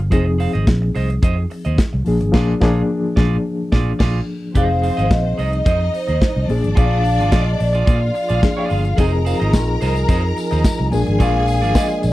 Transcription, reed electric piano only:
0.10 F3 C4 D#4 G#4
2.05 F3 A#3 D4 G#4
2.32 F3 A#3 D4 G#4
2.60 F3 A#3 D4 G#4
4.54 F3 C4 D#4 G#4
6.48 F3 A#3 C#4 G#4
6.56 D4
8.42 F3 A#3 D4 G#4
8.97 F3 C4 D#4 G#4
10.91 F3 A#3 D4 G#4

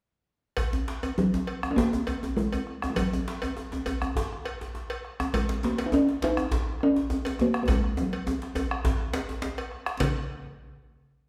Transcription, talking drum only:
1.18 F#3
1.71 C#4
1.76 A#3
2.37 G#3
2.90 G#3
2.96 F#3
5.34 G#3
5.64 A#3
5.86 D#4
5.94 C#4
6.24 D#4
6.83 C#4
7.41 A#3
7.63 A#3
7.71 G#3
8.01 F#3
10.00 C#3

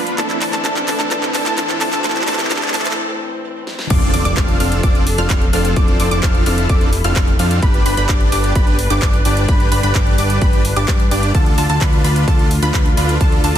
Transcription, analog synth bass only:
3.90 F1
4.14 F1
4.25 F1
4.37 F1
4.60 F1
4.84 F1
5.18 F1
5.30 F1
5.53 F1
5.77 F1
6.00 F1
6.11 F1
6.23 F1
6.46 F1
6.70 F1
7.05 F1
7.16 F1
7.39 F2
7.63 G1
7.86 G1
7.97 G1
8.09 G1
8.32 G1
8.56 G1
8.91 G1
9.02 G1
9.25 G1
9.49 G1
9.72 G1
9.84 G1
9.95 G1
10.18 G1
10.42 G1
10.77 G1
10.88 G2
11.11 G1
11.35 D2
11.58 D2
11.69 D2
11.81 D2
12.04 D2
12.28 D2
12.62 D2
12.74 D2
12.97 D2
13.21 D2
13.44 D2

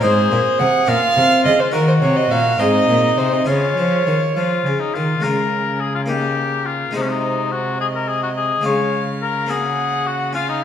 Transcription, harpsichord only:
0.01 G#2 C4 C5
0.32 A#2
0.60 C3
0.86 A#2 C#4 A#4
1.17 C3
1.46 C#3
1.72 D#3 D#4 A#4
2.02 C3
2.32 A#2
2.58 G#2 C4 G#4
2.90 A#2
3.19 C3
3.45 C#3 C#4 G#4
3.78 F3
4.07 D#3
4.37 F3
4.66 C#3
4.96 D#3
5.20 G#3 C#4 F4
5.25 C#3
6.06 A#3 D#4
6.91 G#3 D#4 F#4
6.96 C3
8.61 G#3 F4
8.66 C#3
9.46 A#3 C#4 F#4
10.33 C#4 F4

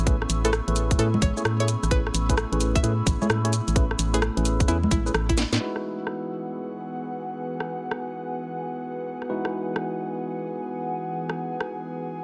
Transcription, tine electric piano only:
0.07 A3 C#4 E4 G#4 B4
0.45 A3 C#4 E4 G#4 B4
0.68 A3 C#4 E4 G#4 B4
0.99 A3 C#4 E4 G#4 B4
1.37 A3 C#4 E4 G#4 C#5
1.60 A3 C#4 E4 G#4 C#5
1.91 A3 C#4 E4 G#4 B4
2.29 A3 C#4 E4 G#4 B4
2.52 A3 C#4 E4 G#4 B4
2.83 A3 C#4 E4 G#4 B4
3.22 A3 C#4 E4 G#4 C#5
3.45 A3 C#4 E4 G#4 C#5
3.76 A3 C#4 E4 G#4 B4
4.14 A3 C#4 E4 G#4 B4
4.37 A3 C#4 E4 G#4 B4
4.68 A3 C#4 E4 G#4 B4
5.06 A3 C#4 E4 G#4 B4
5.60 G#3 D#4 E4 F#4 B4
9.30 G#3 D#4 E4 F#4 B4

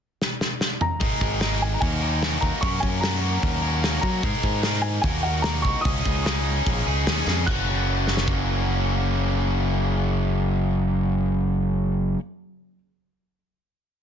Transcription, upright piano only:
0.82 A#5
1.62 G#5
1.74 A#5
1.80 G#5
2.41 A#5
2.61 C#6
2.80 G#5
3.01 A#5
4.01 A#5
4.82 G#5
5.02 G#5
5.23 F#5
5.42 A#5
5.62 C#6
5.81 D#6
7.47 F#6

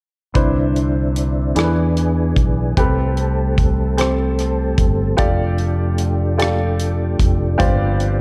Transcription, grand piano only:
0.34 C3 D4 E4 B4 C5
1.55 E3 D4 E4 G#4 A4
1.63 B4
2.77 C3 C4 G4 A4 B4
3.97 C4 G4 A4 C5
5.17 F4 G4 A4 D5
6.37 F4 G4 A4 D5
7.58 G2 F4 G4 C5 D5

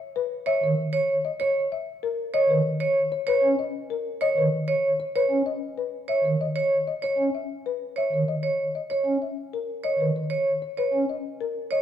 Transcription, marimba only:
0.16 B4
0.47 E5
0.63 C#5
1.25 D#5
1.41 C#5
1.72 E5
2.03 A#4
2.34 D#5
2.50 B4
3.12 C#5
3.28 B4
3.59 D#5
3.90 A#4
4.22 D#5
4.38 B4
5.00 C#5
5.16 B4
5.46 D#5
5.78 B4
6.09 E5
6.25 C#5
6.41 D#5
6.87 D#5
7.04 C#5
7.35 E5
7.66 B4
7.98 E5
8.14 C#5
8.28 D#5
8.75 D#5
8.91 C#5
9.22 E5
9.53 A#4
9.84 D#5
10.00 B4
10.16 C#5
10.62 C#5
10.78 B4
11.09 D#5
11.41 A#4
11.72 D#5

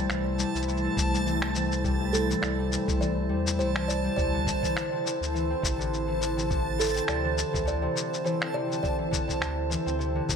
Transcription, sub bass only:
0.10 C2
0.55 C2
0.97 C2
2.42 C2
2.88 C2
3.30 E2
3.59 C2
4.18 D2
5.21 D2
5.63 A1
7.09 D2
7.54 D2
9.41 D2
9.86 D2
10.29 D2

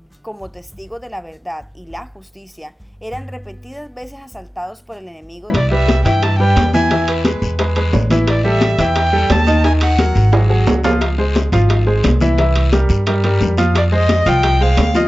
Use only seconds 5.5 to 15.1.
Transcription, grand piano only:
5.71 G3 G4 B4
6.05 E3 E4 E5
6.40 G3 G4 B4
6.74 E3 E4 E5
6.91 E3 E4 E5
7.25 G#3 G#4 B4
7.60 G#3 G#4 B4
7.77 G#3 G#4 B4
8.11 E3 E4 E5
8.44 G3 G4 A4
8.79 E3 E4 E5
9.13 G3 G4 A4
9.47 D#3 D#4 D#5
9.64 D#3 D#4 D#5
9.99 F#3 F#4 A#4
10.32 F#3 F#4 G#4
10.49 F#3 F#4 G#4
10.84 F3 F4 F5
11.18 G#3 G#4 C5
11.52 F3 F4 F5
11.87 G#3 G#4 C5
12.21 E3 E4 E5
12.38 E3 E4 E5
12.72 G3 G4 A#4
13.07 G3 G4 A#4
13.24 G3 G4 A#4
13.57 F3 F4 F5
13.92 G#3 G#4 C5
14.26 F3 F4 F5
14.61 G#3 G#4 C5
14.95 F3 F4 F5

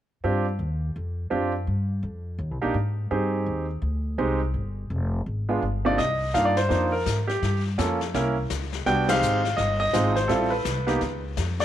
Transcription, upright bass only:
0.24 G2
0.59 D#2
0.96 F2
1.31 F#2
1.67 G2
2.03 F2
2.39 D#2
2.51 C2
2.63 A#1
2.74 G#2
3.11 G2
3.46 D#2
3.82 D2
4.18 C2
4.54 G1
4.90 F1
5.26 G#1
5.62 G1
5.98 C2
6.34 G2
6.70 F2
7.06 G#2
7.42 G2
7.78 F2
8.14 C2
8.50 C#2
8.86 C2
9.21 G#1
9.57 G1
9.93 G#1
10.29 A1
10.65 C2
11.01 C#2
11.37 F2

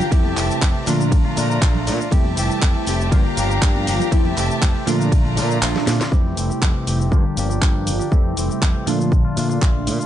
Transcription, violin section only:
Already playing: G4 F5 A#5
0.12 E5 A5
0.87 A3 D5 A#5
2.12 G4 E5 A5
3.12 F5 A#5
4.12 E5 A5
4.87 A3 D5 A#5

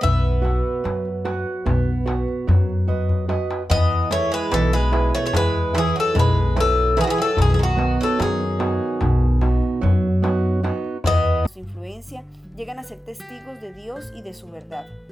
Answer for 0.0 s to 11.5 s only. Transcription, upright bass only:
0.03 B1
0.85 F#2
1.66 B1
2.48 F#2
3.70 E2
4.52 B1
5.34 E2
6.15 B1
7.38 B1
8.20 F#2
9.02 B1
9.83 F#2
11.05 E2

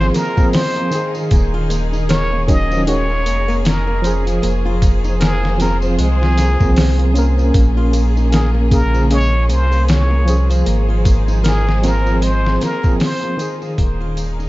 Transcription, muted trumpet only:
Already playing: C5
0.15 A#4
0.54 C5
2.11 C#5
2.50 D#5
2.88 C#5
3.66 A#4
5.23 G#4
5.62 A#4
6.00 G#4
8.35 G#4
8.74 A#4
9.13 C#5
9.52 C5
9.90 C#5
11.46 G#4
11.85 A#4
12.24 C5
12.63 A#4
13.02 C5

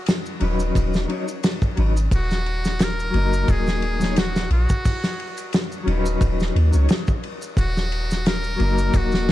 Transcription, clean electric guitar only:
0.40 F#3 C#4 D#4
0.44 B4
1.08 F#3 C#4 D#4 C#5
1.76 F#3 C#4 D#4 B4
3.11 F#3 A#3
3.16 D#4 A#4
3.99 F#3 A#3 D#4 C#5
5.83 F#3 C#4
5.88 D#4 B4
6.72 F#3 C#4 D#4 C#5
8.56 F#3 A#3
8.61 D#4 A#4

